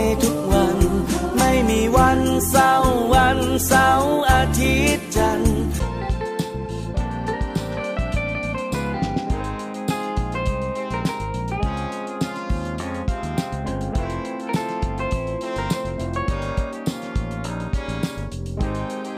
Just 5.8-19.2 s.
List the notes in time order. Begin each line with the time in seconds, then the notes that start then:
Already playing: G3 A3 A#3 C4 F4 A4 C5 A5
5.80 A#1 A#4, kick, closed hi-hat
6.01 G4
6.09 A#1, kick, closed hi-hat
6.21 A4
6.25 closed hi-hat
6.39 snare, tambourine
6.54 C2
6.69 A1, open hi-hat
6.83 closed hi-hat
6.94 A#1 G3 A#3 C4 D4 G4 C5 G5, kick, closed hi-hat
6.99 D4 A5
7.11 closed hi-hat
7.27 A#4, closed hi-hat
7.41 muted fingered electric bass stroke, kick, closed hi-hat
7.55 A1, snare, tambourine
7.71 snare
7.77 D5
7.84 closed hi-hat
7.97 A#1 E5, kick, closed hi-hat
8.12 A1, kick, closed hi-hat
8.16 D5
8.29 closed hi-hat
8.35 D5
8.43 A1, closed hi-hat
8.54 C5, closed hi-hat
8.71 C#2 F3 G#3 B3 C#4 D#4 F4 B4 F5, snare, tambourine
8.94 G4
9.01 G1, snare
9.16 snare
9.27 G#1 D#3 G#3 C4 D#4, kick, closed hi-hat
9.32 A#4 G5
9.40 C5
9.44 closed hi-hat
9.59 closed hi-hat
9.74 G#3 C4 D#4 G#4, closed hi-hat
9.88 F3 G#3 C4 F4 G#4, snare, tambourine
10.03 closed hi-hat
10.17 A#1, kick, closed hi-hat
10.32 C5, closed hi-hat
10.46 C2 D#3 G#3 C4 D#4, kick, closed hi-hat
10.62 closed hi-hat
10.75 C3 G#3 C4, closed hi-hat
10.90 A#1 A#4, closed hi-hat
11.05 A#4, snare, tambourine
11.20 G#1, closed hi-hat
11.34 A#1, closed hi-hat
11.48 G#4, closed hi-hat
11.60 C#2 C#3 F3 G#3 C4 C#4, kick, closed hi-hat
11.65 F4 C5
11.77 closed hi-hat
11.92 closed hi-hat
12.06 G#3 C#4 F4 G#4, closed hi-hat
12.20 F3 C#4 F4, snare, tambourine
12.36 snare, closed hi-hat
12.49 D#2, kick, open hi-hat
12.65 closed hi-hat
12.78 F2 C#3 F3 G#3 C#4, closed hi-hat
12.94 closed hi-hat
13.08 C3 F3 G#3 C4 F5, kick, closed hi-hat
13.23 D#2, closed hi-hat
13.37 G5, snare, tambourine
13.52 C#2, closed hi-hat
13.64 G1 G#3 C4 C#4 F4 C5 C6, closed hi-hat
13.81 closed hi-hat
13.92 F1 E3 A3 C4 E4, kick, closed hi-hat
13.97 F4 B4
14.05 C5
14.10 closed hi-hat
14.25 closed hi-hat
14.39 A3 F4 A4, closed hi-hat
14.49 A#4
14.53 F3 A3 C4 F4 A4, snare, tambourine
14.69 snare, closed hi-hat
14.82 G1, kick, closed hi-hat
14.98 C5, closed hi-hat
15.11 A1 E3 A3 C4 E4, kick, closed hi-hat
15.27 closed hi-hat
15.41 F3 A3 C4, closed hi-hat
15.56 G1 A#4, closed hi-hat
15.70 C5, snare, tambourine
15.85 F1, closed hi-hat
15.98 F1 A3 C4 E4 F4 C5, closed hi-hat
16.13 C#5, closed hi-hat
16.25 G1 D#3 G3 A#3 C#4 D#4, kick, closed hi-hat
16.29 G4 C#5
16.42 closed hi-hat
16.57 kick, closed hi-hat
16.72 G3 C#4 D#4 G4, closed hi-hat
16.86 F3 A#3 C#4 F4, snare, tambourine
17.02 snare, closed hi-hat
17.16 A1, kick, closed hi-hat
17.31 closed hi-hat
17.44 A#1 D#3 G3 A#3 D#4, closed hi-hat
17.60 closed hi-hat
17.73 C#3 G3 A#3 C#4, kick, closed hi-hat
17.88 A1, closed hi-hat
18.03 snare, tambourine
18.17 G1, closed hi-hat
18.32 F1, closed hi-hat
18.46 closed hi-hat
18.57 G#1 D#3 G#3 C4 D#4 G4 G5, kick, closed hi-hat
18.62 G4 C5
18.75 closed hi-hat
18.90 closed hi-hat
19.04 G#3 C4 D#4 G#4, closed hi-hat